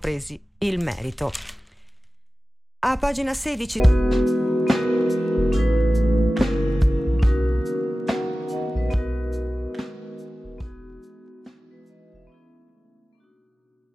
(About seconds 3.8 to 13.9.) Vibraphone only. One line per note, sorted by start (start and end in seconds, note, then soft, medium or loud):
3.80 4.36 B3 medium
3.80 4.38 D#4 medium
3.80 4.08 B4 medium
3.86 4.39 F#4 medium
3.86 4.40 G#4 medium
4.67 5.52 B3 medium
4.67 5.54 D#4 medium
4.71 5.55 F#4 medium
4.71 5.56 A#4 medium
5.52 6.24 C#4 medium
5.52 6.25 E4 medium
5.57 6.26 G#4 medium
5.57 6.27 B4 medium
6.36 7.08 C#4 medium
6.36 7.09 E4 medium
6.41 7.10 G#4 medium
6.41 7.11 A#4 loud
7.20 7.75 C#4 medium
7.20 7.76 D#4 medium
7.24 7.77 F#4 medium
7.24 7.78 A#4 medium
8.08 8.48 F#5 medium
8.08 8.48 A#5 medium
8.50 8.74 D#5 medium
8.50 8.74 F#5 medium
8.76 9.16 B4 medium
8.76 9.16 D#5 medium
8.90 10.28 B3 medium
8.90 10.29 D#4 medium
8.95 10.30 F#4 medium
8.95 10.31 A#4 medium
10.58 11.13 B3 medium
10.58 11.14 D#4 medium
10.63 11.15 F#4 medium
10.63 11.17 G#4 medium
11.46 11.70 E4 medium
11.46 11.69 G#4 medium
11.71 11.87 G#4 medium
11.71 11.87 B4 medium
11.90 12.13 B4 medium
11.90 12.13 D#5 medium
12.15 12.54 E5 medium
12.27 12.99 B3 medium
12.27 13.00 C#4 medium
12.32 13.02 E4 medium
12.32 13.03 G#4 loud
13.13 13.84 A#3 medium
13.13 13.85 C#4 medium
13.18 13.24 D4 medium
13.18 13.88 F#4 medium
13.24 13.90 D#4 medium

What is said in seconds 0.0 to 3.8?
presi il merito. A pagina 16